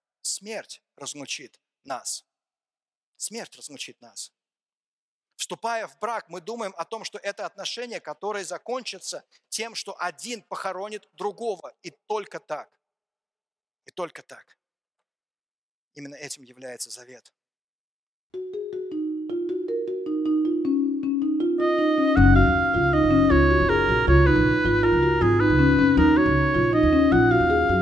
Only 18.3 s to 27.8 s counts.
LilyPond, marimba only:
\new Staff \with { instrumentName = "Marimba" } { \time 5/4 \key fis \major \tempo 4 = 157 fis'8 gis'8 fis'8 dis'4 eis'8 fis'8 ais'8 fis'8 dis'8 | dis'8 eis'8 cis'4 cis'8 dis'8 eis'8 eis'8 dis'8 cis'8 | cis'8 fis'4 eis'8 dis'8 cis'8 eis'8 fis'8 gis'8 fis'8 | eis'8 dis'4 eis'8 eis'8 fis'8 eis'8 dis'8 cis'8 cis'8 |
dis'8 fis'4 eis'8 dis'8 cis'8 eis'8 fis'8 gis'8 fis'8 | }